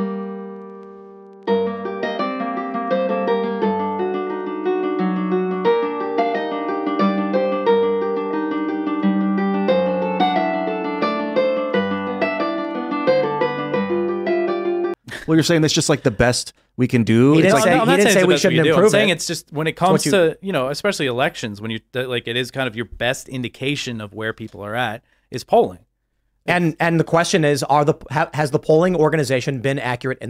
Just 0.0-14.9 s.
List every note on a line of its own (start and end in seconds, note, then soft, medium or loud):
0.00 1.45 G3 soft
0.00 1.45 A#3 soft
0.00 0.66 G4 medium
1.47 3.58 G2 medium
1.47 2.00 A#4 medium
1.66 2.01 A#3 soft
1.85 2.55 G4 medium
2.03 2.19 A#3 medium
2.03 2.19 D#5 loud
2.19 3.27 C4 soft
2.19 2.88 D5 medium
2.40 2.73 A#3 medium
2.57 2.91 G4 soft
2.74 3.08 A#3 medium
2.91 3.62 G3 medium
2.91 3.08 C5 loud
3.09 3.42 A#3 soft
3.09 3.27 A4 medium
3.27 3.63 G4 medium
3.27 3.61 A#4 medium
3.43 3.62 A#3 medium
3.62 5.62 G2 medium
3.62 5.27 A4 medium
3.79 4.13 D4 medium
3.99 4.64 F#4 medium
4.14 4.45 D4 medium
4.30 5.31 D#4 soft
4.46 4.82 D4 medium
4.65 5.30 F#4 medium
4.83 5.15 D4 medium
4.99 5.66 F#3 medium
5.16 5.50 D4 medium
5.31 5.66 F#4 medium
5.51 5.67 D4 medium
5.65 7.63 A#2 medium
5.65 6.14 A#4 loud
5.82 6.17 D4 medium
6.00 6.67 G4 medium
6.18 6.36 D4 medium
6.18 6.34 F5 loud
6.34 7.36 D#4 medium
6.34 6.99 D#5 loud
6.51 6.85 D4 medium
6.68 7.34 G4 medium
6.86 7.16 D4 medium
6.99 7.67 G3 medium
6.99 7.32 D5 loud
7.17 7.51 D4 medium
7.33 7.68 G4 medium
7.33 7.66 C5 loud
7.52 7.68 D4 medium
7.66 9.64 G2 medium
7.66 9.30 A#4 loud
7.83 8.15 D4 medium
8.01 8.67 G4 medium
8.16 8.50 D4 medium
8.33 9.34 D#4 medium
8.51 8.85 D4 medium
8.68 9.36 G4 medium
8.86 9.19 D4 medium
9.03 9.69 G3 medium
9.21 9.53 D4 medium
9.38 9.70 G4 medium
9.54 9.69 D4 medium
9.68 11.68 F#2 medium
9.68 10.16 C5 loud
9.86 10.18 D4 medium
10.02 10.20 A4 medium
10.20 10.52 D4 medium
10.20 10.35 F#5 loud
10.36 11.38 E4 medium
10.36 11.00 E5 loud
10.53 10.83 D4 medium
10.67 11.37 A4 medium
10.84 11.18 D4 medium
11.01 11.71 A3 medium
11.01 11.35 D5 loud
11.19 11.55 D4 medium
11.36 11.72 A4 medium
11.36 11.70 C5 loud
11.56 11.72 D4 medium
11.73 13.73 G2 medium
11.73 12.21 B4 loud
11.91 12.20 D4 medium
12.07 12.73 B3 medium
12.21 12.57 D4 medium
12.21 12.39 E5 loud
12.39 13.23 E4 medium
12.39 13.06 D5 loud
12.58 12.90 D4 medium
12.75 13.40 B3 medium
12.91 13.22 D4 medium
13.07 13.75 D3 medium
13.07 13.23 C5 loud
13.23 13.57 D4 medium
13.23 13.41 A4 medium
13.41 13.75 B3 medium
13.41 13.72 B4 loud
13.58 13.75 D4 medium
13.73 14.94 G2 medium
13.73 14.24 B4 loud
13.89 14.27 F4 medium
14.08 14.46 G4 medium
14.26 14.64 F4 medium
14.26 14.45 E5 loud
14.47 14.83 G4 soft
14.47 14.94 D5 medium
14.65 14.94 F4 medium
14.84 14.94 G4 medium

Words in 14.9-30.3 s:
Mentality. well, you're saying that's just like the best we can do. He It's didn't like say- no, I'm he not didn't saying say we shouldn't can do. I'm saying it. it's just when it comes you- to you know, especially elections, when you like it is kind of your best indication of where people are at is polling. And and the question is, are the ha, has the polling organization been accurate in